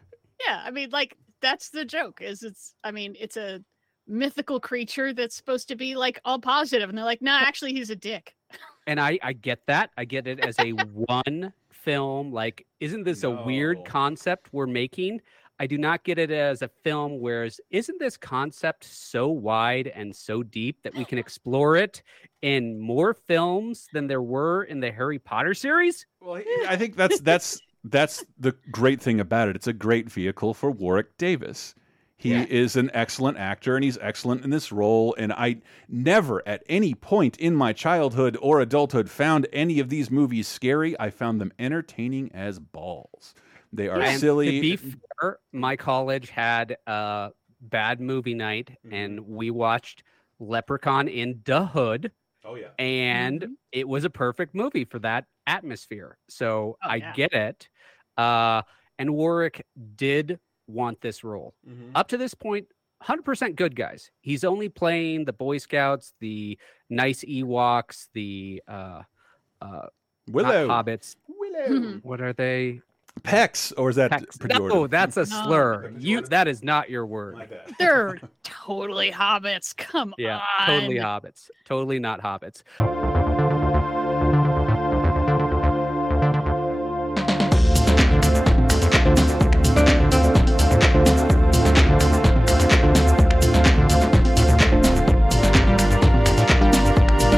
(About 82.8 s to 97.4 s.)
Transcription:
Already playing: analog synth pad D2 D3 F4 C5
83.03 acid bass C2
83.15 acid bass E2
83.27 acid bass D2
83.39 acid bass D3
83.50 acid bass D3
83.62 acid bass D2
83.74 acid bass D2
84.21 acid bass D2
84.33 acid bass D3
84.45 acid bass D3
84.57 acid bass D2
84.68 acid bass A2
84.92 acid bass C2
85.04 acid bass E2
85.16 acid bass D2
85.28 acid bass D3
85.39 acid bass D3
85.51 acid bass D2
85.63 acid bass D2
86.10 acid bass D2
86.22 acid bass D3
86.34 acid bass D3
86.46 acid bass D2
87.17 snare
87.28 snare
87.40 snare
87.52 sub bass D2, acid bass D2, analog synth pad D3 A3 C4 F4, kick, crash, shaker
87.76 mid tom, open hi-hat, shaker
87.87 sub bass D2, snare, shaker
87.99 acid bass D2, kick, clap, high conga, shaker
88.11 acid bass D3, mid tom
88.23 sub bass D2, acid bass D3, finger snap, open hi-hat, shaker
88.35 acid bass D2, shaker
88.46 sub bass D1, acid bass A2, kick, snare, shaker
88.58 mid tom, high conga
88.70 acid bass C2, sub bass D2, finger snap, open hi-hat, shaker
88.82 acid bass E2, open hi-hat, shaker
88.93 acid bass D2, kick, clap, shaker
89.05 sub bass D2, acid bass D3, tine electric piano A3 D4 F4 C5
89.17 acid bass D3, snare, open hi-hat, high conga, shaker
89.28 acid bass D2, shaker
89.41 sub bass D2, acid bass D2, kick, shaker
89.53 finger snap
89.64 mid tom, open hi-hat, shaker
89.76 sub bass D2, alto saxophone D4, snare, shaker
89.88 acid bass D2, kick, clap, high conga, shaker
90.00 acid bass D3, mid tom
90.12 sub bass D2, acid bass D3, alto saxophone C4, open hi-hat, shaker
90.23 acid bass D2, alto saxophone C4, shaker
90.35 sub bass D1, acid bass A2, kick, snare, shaker
90.47 open hi-hat, high conga
90.59 acid bass C2, sub bass D2, open hi-hat, shaker
90.71 acid bass E2, mid tom, shaker
90.82 acid bass D2, kick, clap, shaker
90.94 sub bass D2, acid bass D3, tine electric piano A3 D4 F4 C5
91.06 acid bass D3, snare, open hi-hat, high conga, shaker
91.17 acid bass D2, shaker
91.30 sub bass D2, acid bass D2, kick, shaker
91.53 mid tom, open hi-hat, shaker
91.65 sub bass D2, snare, shaker
91.77 acid bass D2, kick, clap, high conga, shaker
91.89 acid bass D3, mid tom
92.00 sub bass D2, acid bass D3, finger snap, open hi-hat, shaker
92.13 acid bass D2, shaker
92.24 sub bass D1, acid bass A2, kick, snare, shaker
92.36 mid tom, high conga
92.48 acid bass C2, sub bass D2, finger snap, open hi-hat, shaker
92.60 acid bass E2, open hi-hat, shaker
92.71 acid bass D2, kick, clap, shaker
92.83 sub bass D2, acid bass D3, tine electric piano A3 D4 F4 C5
92.95 acid bass D3, snare, open hi-hat, high conga, shaker
93.07 acid bass D2, shaker
93.19 sub bass D2, acid bass D2, kick, shaker
93.31 finger snap
93.42 mid tom, open hi-hat, shaker
93.54 sub bass D2, snare, shaker
93.66 acid bass D2, kick, clap, high conga, shaker
93.78 acid bass D3, mid tom
93.90 sub bass D2, acid bass D3, open hi-hat, shaker
94.01 acid bass D2, snare, shaker
94.13 sub bass D1, acid bass A2, kick, snare, shaker
94.25 open hi-hat, high conga
94.37 sub bass D2, acid bass A2, open hi-hat, shaker
94.49 acid bass C2, mid tom, shaker
94.60 acid bass D2, kick, clap, shaker
94.72 sub bass D1, acid bass F2, tine electric piano A3 D4 F4 C5
94.84 acid bass C2, snare, open hi-hat, high conga, shaker
94.96 acid bass D2, shaker
95.08 sub bass G1, acid bass G2, analog synth pad G3 D4 A#4, kick, shaker
95.31 mid tom, open hi-hat, shaker
95.43 sub bass G1, snare, shaker
95.54 acid bass G2, kick, clap, high conga, shaker
95.67 acid bass G3, mid tom
95.79 sub bass G1, acid bass G3, finger snap, open hi-hat, shaker
95.90 acid bass G2, shaker
96.02 sub bass G2, acid bass D3, kick, snare, shaker
96.14 mid tom, high conga
96.26 sub bass G1, acid bass F2, finger snap, open hi-hat, shaker
96.37 acid bass A2, open hi-hat, shaker
96.49 acid bass G2, kick, clap, shaker
96.61 sub bass G1, acid bass G3, tine electric piano D4 G4 A#4 F5
96.73 acid bass G3, snare, open hi-hat, high conga, shaker
96.85 acid bass G2, shaker
96.96 sub bass G1, acid bass G2, kick, shaker
97.09 finger snap
97.20 mid tom, open hi-hat, shaker
97.32 sub bass G1, alto saxophone D4, snare, shaker

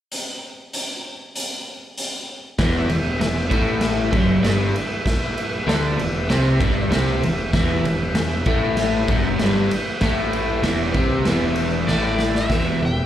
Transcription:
0.12 closed hi-hat
0.73 closed hi-hat
1.36 closed hi-hat
1.98 closed hi-hat
2.58 picked electric bass E1, overdriven electric guitar E2 E3, transistor combo organ G4 B4 E5, kick, snare, ride
2.88 picked electric bass E1, overdriven electric guitar E2, ride
3.20 picked electric bass E1, overdriven electric guitar E2, snare, ride
3.50 picked electric bass A1, overdriven electric guitar A2 A3, kick, ride
3.81 snare, ride
4.11 picked electric bass F#1, overdriven electric guitar F#2 F#3, kick, ride
4.41 picked electric bass G1, overdriven electric guitar G2 G3, snare, ride
4.76 ride
5.06 kick, snare, ride
5.38 ride
5.67 picked electric bass D2, overdriven electric guitar D3 D4, snare, ride
5.97 picked electric bass E1, overdriven electric guitar E2, ride
6.28 picked electric bass C2, overdriven electric guitar C3 C4, snare, ride
6.60 picked electric bass G1, overdriven electric guitar G2 G3, kick, ride
6.88 picked electric bass C2, overdriven electric guitar C3 C4, snare, ride
7.20 picked electric bass E1, overdriven electric guitar E2, ride
7.53 picked electric bass E1, overdriven electric guitar E2 E3, transistor combo organ B4, kick, snare, ride
7.57 transistor combo organ G4 E5
7.82 picked electric bass E1, overdriven electric guitar E2, ride
8.12 picked electric bass E1, overdriven electric guitar E2, snare, ride
8.46 picked electric bass A1, overdriven electric guitar A2 A3, kick, ride
8.77 snare, ride
9.08 picked electric bass F#1, overdriven electric guitar F#2 F#3, kick, ride
9.38 picked electric bass G1, overdriven electric guitar G2 G3, snare, ride
9.71 ride
10.01 picked electric bass A1, overdriven electric guitar A2 A3, kick, snare, ride
10.33 ride
10.62 picked electric bass E1, overdriven electric guitar E2 E3, snare, ride
10.94 picked electric bass C2, overdriven electric guitar C3 C4, kick, ride
11.25 picked electric bass E1, overdriven electric guitar E2 E3, snare, ride
11.55 ride
11.87 picked electric bass A1, overdriven electric guitar A2 A3, electric slide guitar D5, snare
12.19 snare
12.35 electric slide guitar E5, snare
12.49 picked electric bass E1, overdriven electric guitar E2 B2 E3, transistor combo organ G4 B4 E5, kick, snare, open hi-hat
12.80 picked electric bass E1, overdriven electric guitar E2 B2
12.85 electric slide guitar G5

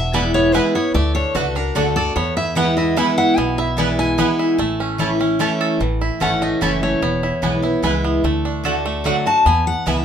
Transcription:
Already playing: upright bass E1, steel-string acoustic guitar E2 E5, five-string banjo E3
0.13 steel-string acoustic guitar E3 G#3 B3 E4 D5, mandolin B3 E4 B4 G#5, five-string banjo E4
0.34 five-string banjo B3, steel-string acoustic guitar C#5
0.53 steel-string acoustic guitar E3 G#3 B3 E4 B4, mandolin B3 E4 B4 G#5, five-string banjo E4
0.75 five-string banjo B3, steel-string acoustic guitar B3 E4 C#5
0.94 upright bass D2, steel-string acoustic guitar D3 D5, five-string banjo A3
1.15 five-string banjo D4, steel-string acoustic guitar C#5
1.34 upright bass C#2, steel-string acoustic guitar D3 A3 D4 F#4 B4, mandolin A3 F#4 D5 F#5, five-string banjo F#4
1.55 five-string banjo D4, steel-string acoustic guitar D4 F#4 A#4
1.75 upright bass D2, steel-string acoustic guitar D3 A3 D4 F#4 A4, mandolin A3 F#4 D5 F#5, five-string banjo A3
1.96 steel-string acoustic guitar D4 F#4 D5, five-string banjo A4
2.16 steel-string acoustic guitar E2 C#5, upright bass E2, five-string banjo B3
2.37 five-string banjo E4, steel-string acoustic guitar E5
2.55 steel-string acoustic guitar E3 G#3 B3 E4 F#5, mandolin B3 E4 B4 G#5, five-string banjo B3
2.77 five-string banjo E4, steel-string acoustic guitar D#5
2.96 steel-string acoustic guitar E3 G#3 B3 E4 E5, mandolin B3 E4 B4 G#5, five-string banjo E4
3.18 five-string banjo E4, steel-string acoustic guitar F#5
3.37 upright bass B1, steel-string acoustic guitar B2 G#5, five-string banjo B3
3.58 five-string banjo E4, steel-string acoustic guitar E5
3.77 steel-string acoustic guitar E3 G#3 B3 E4 D5, mandolin B3 E4 B4 G#5, five-string banjo E4
3.99 five-string banjo E4, steel-string acoustic guitar G#5
4.18 steel-string acoustic guitar E3 G#3 B3 E4, mandolin B3 E4 B4 G#5, five-string banjo B3
4.39 five-string banjo E4
4.58 upright bass A1, steel-string acoustic guitar A2, five-string banjo A3
4.80 five-string banjo C#4
4.98 steel-string acoustic guitar E3 A3 C#4 E4, mandolin A3 E4 C#5 A5, five-string banjo E4
5.19 five-string banjo C#4, steel-string acoustic guitar C#4 E4
5.39 steel-string acoustic guitar E3 A3 C#4 E4, mandolin A3 E4 C#5 A5, five-string banjo A3
5.61 five-string banjo A4
5.80 upright bass A1, steel-string acoustic guitar A2, five-string banjo E3
6.01 five-string banjo E4
6.20 upright bass G#1, steel-string acoustic guitar E3 A3 C#4 E4 F#5, mandolin A3 E4 C#5 A5, five-string banjo C#4
6.42 five-string banjo A3, steel-string acoustic guitar D#5
6.61 upright bass F#1, steel-string acoustic guitar E3 A3 C#4 E4 E5, mandolin A3 E4 C#5 A5, five-string banjo E4
6.83 five-string banjo A3, steel-string acoustic guitar C#5
7.02 upright bass E1, steel-string acoustic guitar E2, five-string banjo B3
7.23 five-string banjo E4
7.42 upright bass B1, steel-string acoustic guitar E3 G#3 B3 E4, mandolin B3 E4 B4 G#5, five-string banjo B3
7.62 steel-string acoustic guitar B3 E4, five-string banjo E4
7.82 upright bass C#2, steel-string acoustic guitar E3 G#3 B3 E4, mandolin B3 E4 B4 G#5, five-string banjo E4
8.04 five-string banjo B3
8.24 upright bass D2, steel-string acoustic guitar D3, five-string banjo A3
8.45 five-string banjo D4
8.64 steel-string acoustic guitar D3 A3 D4 F#4, mandolin A3 F#4 D5 F#5, five-string banjo A4
8.86 five-string banjo A3
9.04 steel-string acoustic guitar D3 A3 D4 F#4 F#5, five-string banjo F#3, mandolin A3 F#4 D5 F#5
9.26 steel-string acoustic guitar D4 F#4 A5, five-string banjo F#4
9.46 upright bass E2, steel-string acoustic guitar E2 G#5, five-string banjo B3
9.67 steel-string acoustic guitar F#5
9.86 upright bass C#2, steel-string acoustic guitar E3 G#3 B3 E4 E5, mandolin B3 E4 B4 G#5, five-string banjo B3

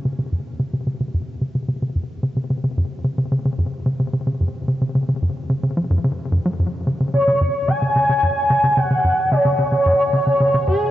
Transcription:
0.05 analog synth bass C#3
0.18 analog synth bass C#3
0.32 analog synth bass F#2
0.59 analog synth bass C#3
0.73 analog synth bass C#3
0.86 analog synth bass C#3
1.00 analog synth bass C#3
1.14 analog synth bass F#2
1.41 analog synth bass C#3
1.55 analog synth bass C#3
1.68 analog synth bass C#3
1.82 analog synth bass C#3
1.95 analog synth bass F#2
2.23 analog synth bass C#3
2.36 analog synth bass C#3
2.50 analog synth bass C#3
2.64 analog synth bass C#3
2.77 analog synth bass F#2
3.04 analog synth bass C#3
3.18 analog synth bass C#3
3.32 analog synth bass C#3
3.45 analog synth bass C#3
3.59 analog synth bass F#2
3.86 analog synth bass C#3
4.00 analog synth bass C#3
4.13 analog synth bass C#3
4.27 analog synth bass C#3
4.40 analog synth bass F#2
4.68 analog synth bass C#3
4.81 analog synth bass C#3
4.95 analog synth bass C#3
5.08 analog synth bass C#3
5.22 analog synth bass F#2
5.49 analog synth bass C#3
5.63 analog synth bass C#3
5.77 analog synth bass F3
5.90 analog synth bass F#2
6.04 analog synth bass C#3
6.32 analog synth bass F#2
6.45 analog synth bass F#3
6.59 analog synth bass F#2
6.87 analog synth bass C#3
7.00 analog synth bass C#3
7.13 analog synth bass C#3, analog synth lead C#5
7.27 analog synth bass C#3
7.41 analog synth bass F#2
7.68 analog synth bass C#3, analog synth lead G#5
7.82 analog synth bass C#3
7.96 analog synth bass C#3
8.09 analog synth bass C#3
8.23 analog synth bass F#2
8.50 analog synth bass C#3
8.64 analog synth bass C#3
8.77 analog synth bass C#3, analog synth lead F#5
8.91 analog synth bass C#3
9.04 analog synth bass F#2
9.32 analog synth bass C#3, analog synth lead C#5
9.45 analog synth bass C#3
9.59 analog synth bass C#3
9.72 analog synth bass C#3
9.86 analog synth bass F#2
10.13 analog synth bass C#3
10.27 analog synth bass C#3
10.41 analog synth bass C#3
10.55 analog synth bass C#3
10.68 analog synth bass F#2, analog synth lead G#4

